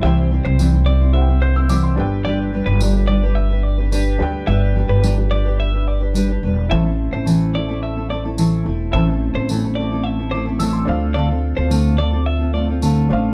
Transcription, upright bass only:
\new Staff \with { instrumentName = "Upright bass" } { \clef bass \time 4/4 \key a \minor \tempo 4 = 108 c,8. c,2~ c,8. g,,8~ | g,,8. g,,2~ g,,8. d,8 | g,,8. g,,2~ g,,8. e,,8 | a,,8. a,,2~ a,,8. e,,8 |
a,,8. a,,2~ a,,8. d,8~ | d,8. d,2~ d,8. a,,8 | }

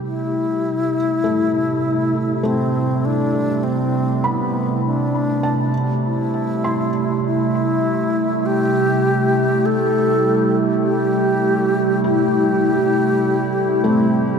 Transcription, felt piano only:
<<
  \new Staff \with { instrumentName = "Felt piano" } { \time 4/4 \key a \minor \tempo 4 = 50 e'8. r2 r8. b''8~ | b''8 a''4 c'''2~ c'''8~ | c'''16 r4. r16 e'2 | }
  \new Staff \with { instrumentName = "Felt piano" } { \time 4/4 \key a \minor r4 a4 a2~ | a8. r2. r16 | r2. r8 a8 | }
>>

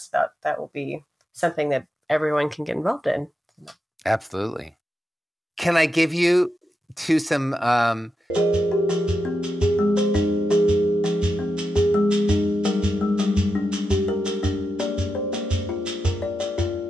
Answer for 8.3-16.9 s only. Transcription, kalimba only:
<<
  \new Staff \with { instrumentName = "Kalimba" } { \time 12/8 \key f \dorian \tempo 4. = 112 aes'4 g'4. r4 aes'4 c''4. | aes'4. r2 aes'4. r4 | bes'4 aes4. r4 g'4 bes'4. | d''4 c''4. r4 bes'4 d''4. | }
  \new Staff \with { instrumentName = "Kalimba" } { \time 12/8 \key f \dorian f4 r8 f4 c'8 r4 aes4 ees'4 | f4 r8 f4 c'8 r4 aes4 ees'4 | g4 r8 g4 d'4 r8 bes'4 d'4 | bes4 r8 bes4 f'4 r8 d''4 f'4 | }
>>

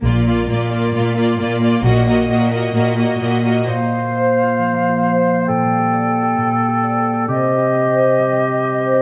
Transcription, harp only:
\new Staff \with { instrumentName = "Harp" } { \time 4/4 \key bes \major \tempo 4 = 133 r1 | r1 | \tuplet 3/2 { bes,8 bes8 f'8 c''4 f'8 f8 bes8 f'8 c''4 f'8 } | \tuplet 3/2 { bes,8 g8 g'8 d''8 a'8 g'8 bes,4 g'8 d''8 a'8 g'8 } |
\tuplet 3/2 { c8 c'8 g'8 ees''8 c''8 g'8 g8 c'8 g'8 ees''8 c''8 g'8 } | }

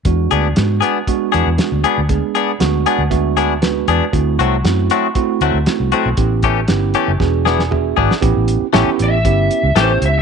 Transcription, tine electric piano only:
\new Staff \with { instrumentName = "Tine electric piano" } { \time 4/4 \key e \dorian \tempo 4 = 118 << { r1 | r4. fis''8 e''4 b'4 | r1 | r2 r8 gis''8 e''4 |
r1 | } \\ { <gis b d' fis'>4 <gis b d' fis'>4 <gis b d' fis'>4 <gis b d' fis'>4 | <gis b d' gis'>4 <gis b d' fis'>4 <gis b d' fis'>4 <gis b d' fis'>4 | <a c' e' fis'>4 <a c' e' fis'>4 <a c' e' fis'>4 <a c' e' fis'>4 | <b cis' e' g'>4 <b cis' e' g'>4 <b d' fis' gis'>4 <b d' fis' gis'>4 |
<b cis' e' g'>4 <b cis' e' g'>4 <b cis' e' g'>4 <b cis' e' g'>4 | } >> }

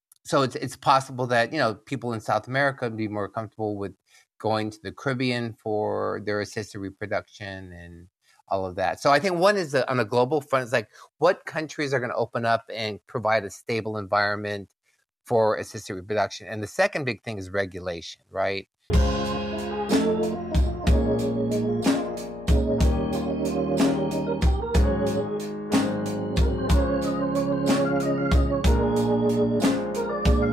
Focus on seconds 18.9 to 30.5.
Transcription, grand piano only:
<<
  \new Staff \with { instrumentName = "Grand piano" } { \time 6/8 \key des \major \tempo 4. = 62 <aes des' f' c''>4 r8 <a f' ges' ees''>4 r8 | <bes f' aes' des''>4 r8 <bes f' aes' d'' ees''>4 r8 | <bes ees' g' des''>4 r8 <bes ees' g' aes' bes'>4 r8 | <aes ees' ges' c'' des''>4 r8 <aes ees' ges' bes' c''>4 r8 |
<aes des' f' bes' c''>4 r8 <aes des' f' des''>4 r8 | <aes d' f' bes'>4 r8 <aes des' d' f' c''>4 r8 | }
  \new Staff \with { instrumentName = "Grand piano" } { \clef bass \time 6/8 \key des \major <des, des>4. <f,, f,>4. | <bes,, bes,>2. | <ees, ees>2. | <aes,, aes,>4. <aes,, aes,>4. |
<des, des>2. | <bes,, bes,>2. | }
>>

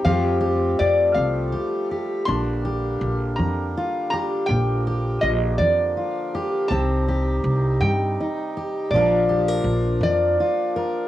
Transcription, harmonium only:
\new Staff \with { instrumentName = "Harmonium" } { \clef bass \time 6/8 \key bes \major \tempo 4. = 54 << { <f a>2. | <d bes>2.~ | <d bes>2. | <c ees'>2. |
<f d'>2. | } \\ { g2.~ | g2. | f2. | g2. |
bes2. | } >> }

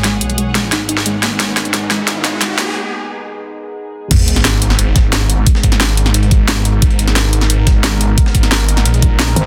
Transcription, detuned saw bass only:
\new Staff \with { instrumentName = "Detuned saw bass" } { \clef bass \time 4/4 \key gis \minor \tempo 4 = 177 gis,,8 b,,4. gis,,4 gis,,4 | gis,,2~ gis,,8 gis,,4 gis,,8 | r1 | gis,,1 |
r8 gis,,4. gis,,2 | gis,,1 | r8 gis,,4. ais,,4. r8 | }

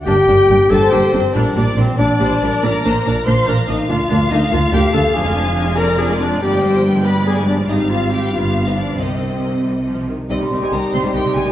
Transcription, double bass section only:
\new Staff \with { instrumentName = "Double bass section" } { \clef bass \time 6/8 \key g \minor \tempo 4. = 94 g,,8 g,,8 g,,8 g,,8 g,,8 g,,8 | bes,,8 bes,,8 bes,,8 bes,,8 bes,,8 bes,,8 | bes,,8 bes,,8 bes,,8 bes,,8 bes,,8 bes,,8 | d,8 d,8 d,8 d,8 d,8 d,8 |
\key c \minor f,,2. | g,,2. | aes,,4. g,,4. | c,2~ c,8 r8 |
c,16 r16 c,16 r16 c,16 r16 c,16 r16 c,16 r16 c,16 r16 | }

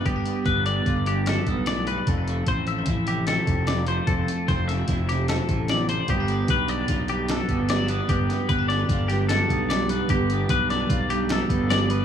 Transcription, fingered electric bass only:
\new Staff \with { instrumentName = "Fingered electric bass" } { \clef bass \time 5/4 \key g \mixolydian \tempo 4 = 149 g,,8 r8 g,,4 g,,4. b,,4. | f,,4 a,,4 a,,4. f,,4. | f,,8 r8 f,,4 f,,4. a,,4. | g,,4 b,,4 b,,4. g,,4. |
g,,8 r8 g,,4 g,,4. b,,4. | g,,4 b,,4 b,,4. g,,4. | }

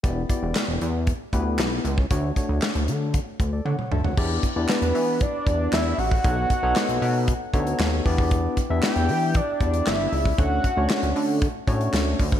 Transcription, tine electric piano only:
\new Staff \with { instrumentName = "Tine electric piano" } { \time 4/4 \key e \dorian \tempo 4 = 116 << { r1 | r2 r8. <a' d''>16 <cis'' fis''>8 <e'' a''>16 <cis'' fis''>16~ | <cis'' fis''>16 r2. r8. | r1 |
r1 | r1 | } \\ { <b e' g' d''>16 r16 <b e' fis' g' d''>4~ <b e' fis' g' d''>16 r8. <b e' g' b'>4 r8 | <a d' fis' cis''>16 r16 <a d' fis' cis''>4~ <a d' fis' cis''>16 r2 r16 | <b d' e' g' d''>8 r16 <b d' e' g' d''>4~ <b d' e' g' d''>16 r8 <b d' e' g' d''>4 r8 | <b dis' fis' a' cis''>8 r16 <b dis' fis' a' cis''>4~ <b dis' fis' a' cis''>16 r8 <b dis' fis' a' cis''>4 <b d' e' g' d''>8~ |
<b d' e' g' d''>8 r16 <b d' e' g' e''>4~ <b d' e' g' e''>16 r8 <b d' e' g' d''>4 r8 | <a cis' d' fis' cis''>8 r16 <a cis' d' fis' cis''>4~ <a cis' d' fis' cis''>16 r8 <a cis' d' fis' cis''>4 r8 | } >> }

